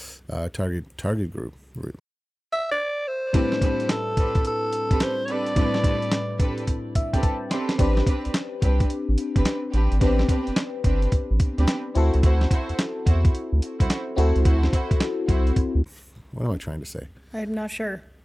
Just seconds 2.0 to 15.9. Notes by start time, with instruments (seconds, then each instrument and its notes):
2.52 alto saxophone E5
2.71 alto saxophone D5
3.08 alto saxophone C5
3.33 fm electric piano A2 G3 C4 D4 E4 B4, string section C4 D4 G4 A4 B4, kick, closed hi-hat
3.52 snare
3.62 string section C4 D4 G4 A4 B4, kick, closed hi-hat
3.80 closed hi-hat
3.89 alto saxophone A4, snare, clap, closed hi-hat
4.17 string section C4 D4 G4 A4 B4, kick, closed hi-hat
4.35 kick, closed hi-hat
4.45 alto saxophone A4, closed hi-hat
4.73 closed hi-hat
4.91 string section C4 D4 G4 A4 B4, kick, closed hi-hat
5.00 alto saxophone C5, snare, clap, closed hi-hat
5.25 string section C4 D4 G4 A4, alto saxophone C#5, closed hi-hat
5.29 string section B4, alto saxophone D5
5.46 closed hi-hat
5.55 fm electric piano A2 G3 C4 D4 E4 B4, string section C4 D4 G4 A4 B4, kick, closed hi-hat
5.74 snare
5.84 string section C4 D4 G4 A4 B4, kick, closed hi-hat
6.02 closed hi-hat
6.12 snare, clap, closed hi-hat
6.39 string section C4 D4 G4 A4 B4, kick, closed hi-hat
6.58 closed hi-hat
6.67 kick, closed hi-hat
6.95 fm electric piano E5, kick, closed hi-hat
7.13 string section C4 D4 G4 A4 B4, fm electric piano G5, kick, closed hi-hat
7.23 fm electric piano A5, kick, closed hi-hat
7.50 string section C4 D4 G4 A4 B4, fm electric piano C6, snare, closed hi-hat
7.69 snare, closed hi-hat
7.78 analog synth bass A1, fm electric piano C4 D4 G4 B4, string section C4 D4 G4 B4, kick, closed hi-hat
7.97 snare
8.07 string section C4 D4 G4 B4, kick, closed hi-hat
8.25 analog synth bass C2, closed hi-hat
8.34 snare, clap, closed hi-hat
8.62 analog synth bass C2, string section C4 D4 G4 B4, kick, closed hi-hat
8.80 kick, closed hi-hat
8.90 closed hi-hat
9.09 analog synth bass A1
9.18 closed hi-hat
9.36 analog synth bass G1, string section C4 D4 G4 B4, kick, closed hi-hat
9.45 snare, clap, closed hi-hat
9.73 analog synth bass A1, string section C4 D4 G4 B4, closed hi-hat
9.92 analog synth bass G#1, closed hi-hat
10.00 analog synth bass A1, fm electric piano B3 D4 G4 B4, string section C4 D4 G4 B4, kick, closed hi-hat
10.06 fm electric piano C4
10.19 snare
10.29 string section C4 D4 G4 B4, kick, closed hi-hat
10.47 analog synth bass G1, closed hi-hat
10.56 snare, clap, closed hi-hat
10.84 analog synth bass G1, string section C4 D4 G4 B4, kick, closed hi-hat
11.02 closed hi-hat
11.12 kick, closed hi-hat
11.31 analog synth bass A1
11.40 kick, closed hi-hat
11.58 analog synth bass D2, string section C4 D4 G4 B4, closed hi-hat
11.67 snare, clap, closed hi-hat
11.95 analog synth bass D2, fm electric piano C4 E4 F#4 A4, string section E4 F#4 C5, closed hi-hat
12.14 analog synth bass C#2, closed hi-hat
12.23 analog synth bass D2, string section E4 F#4 C5, kick, closed hi-hat
12.41 snare
12.51 string section E4 F#4 C5, kick, closed hi-hat
12.69 analog synth bass E2, closed hi-hat
12.79 snare, clap, closed hi-hat
13.06 analog synth bass E2, string section E4 F#4 C5, kick, closed hi-hat
13.25 kick, closed hi-hat
13.35 closed hi-hat
13.53 analog synth bass D2
13.62 closed hi-hat
13.79 analog synth bass C2, string section E4 F#4 C5, kick, closed hi-hat
13.90 snare, clap, closed hi-hat
14.16 analog synth bass D2, fm electric piano C4 E4 F#4 A4, string section E4 F#4 C5, closed hi-hat
14.36 analog synth bass C#2, closed hi-hat
14.45 analog synth bass D2, string section E4 F#4 C5, kick, closed hi-hat
14.63 snare
14.73 string section E4 F#4 C5, kick, closed hi-hat
14.91 analog synth bass C2, kick, closed hi-hat
15.00 snare, clap, closed hi-hat
15.28 analog synth bass C2, string section E4 F#4 C5, kick, closed hi-hat
15.47 closed hi-hat
15.56 kick, closed hi-hat
15.75 analog synth bass D2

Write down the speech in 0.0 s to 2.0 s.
uh, target target group.